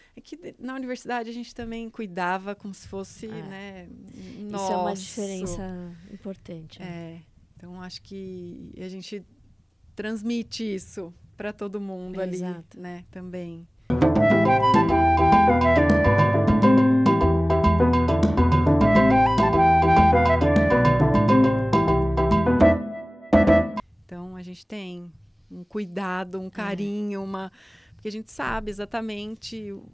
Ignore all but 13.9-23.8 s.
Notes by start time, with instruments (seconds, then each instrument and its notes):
Already playing: upright bass E2
14.01 upright piano D3 D4 E4, high conga, low conga, high timbale
14.15 upright bass A1, flute E5, high conga, high timbale
14.30 upright piano E3 E4 G4, high conga, low timbale
14.45 upright piano C3 C4 C5, flute G5, high conga, low agogo
14.60 flute B5, high conga
14.74 upright piano E3 E4 G4, flute A5, high conga, low agogo
14.88 upright bass E2, upright piano E3 E4 G4, flute G5, low agogo
15.03 high conga
15.17 upright piano E3 E4 G4, flute G5, high conga, low agogo
15.32 upright bass E2, high conga, low timbale, low agogo
15.47 upright piano B2 B3 B4, flute F5, high conga
15.61 flute E5, high conga, low agogo
15.76 upright piano D3 D4 E4, flute D5, high conga, low agogo
15.90 high conga
16.04 upright bass G#2, upright piano B2 B3 B4, high conga, low agogo
16.18 high conga, low conga, low agogo
16.33 upright piano D3 D4 E4, high conga
16.48 upright bass A2, high conga, low timbale, low agogo
16.62 upright piano C3 C4 C5, high conga, low agogo
16.77 upright piano C3 C4 C5, high conga, low agogo
16.92 high conga
17.06 upright piano E3 E4 G4, high conga, low agogo
17.21 upright bass E2, upright piano E3 E4 G4, low agogo
17.35 high conga
17.50 upright piano E3 E4 G4, high conga, low agogo
17.64 upright bass E2, high conga, low agogo
17.79 upright piano B2 B3 B4, high conga
17.93 high conga, low agogo
18.08 upright piano D3 D4 E4, high conga, low agogo
18.23 high conga
18.37 upright bass E2, upright piano B2 B3 B4, high conga, low agogo
18.52 high conga, low conga, low agogo
18.66 upright piano D3 D4 E4, high conga, low conga
18.80 upright bass A1, flute E5, high conga, low timbale, low agogo
18.95 upright piano C3 C4 C5, high conga, low agogo
19.09 upright piano C3 C4 C5, flute G5, high conga, low agogo
19.24 flute B5, high conga
19.38 upright piano E3 E4 G4, high conga, low agogo
19.42 flute A5
19.53 upright bass E2, upright piano E3 E4 G4, low agogo
19.57 flute G5
19.68 high conga
19.82 upright piano E3 E4 G4, flute G5, high conga, low agogo
19.96 upright bass E2, high conga, low timbale, low agogo
20.12 upright piano B2 B3 B4, flute F5, high conga
20.25 flute E5, high conga, low agogo
20.41 upright piano D3 D4 E4, flute D5, high conga, low agogo
20.56 high conga
20.70 upright bass B1, upright piano B2 B3 B4, high conga, low agogo
20.85 high conga, low conga, low agogo
21.00 upright piano D3 D4 E4, high conga, low conga
21.14 upright bass A1, high conga, low agogo
21.28 upright piano C3 C4 C5, high conga, low agogo
21.44 upright piano C3 C4 C5, high conga, low agogo
21.59 high conga
21.73 upright piano E3 E4 G4, high conga, low agogo
21.87 upright bass C2, upright piano E3 E4 G4, low agogo
22.02 high conga
22.17 upright piano E3 E4 G4, high conga, low agogo
22.31 upright bass E2, high conga, low agogo
22.46 upright piano B2 B3 B4, high conga
22.60 upright bass E2, upright piano B3 D4 E4, flute E5, high conga, high timbale
23.33 upright bass E2, upright piano B3 D4 E4, flute E5, high conga, high timbale
23.47 upright bass E2, upright piano B3 D4 E4, flute E5, high conga, high timbale
23.76 high conga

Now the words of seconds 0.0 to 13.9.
É que na universidade a gente também cuidava como se fosse, É. né? Isso Nosso. é uma diferença importante. né? É. Então acho que a gente transmite isso para todo mundo Exato. ali, né? Também.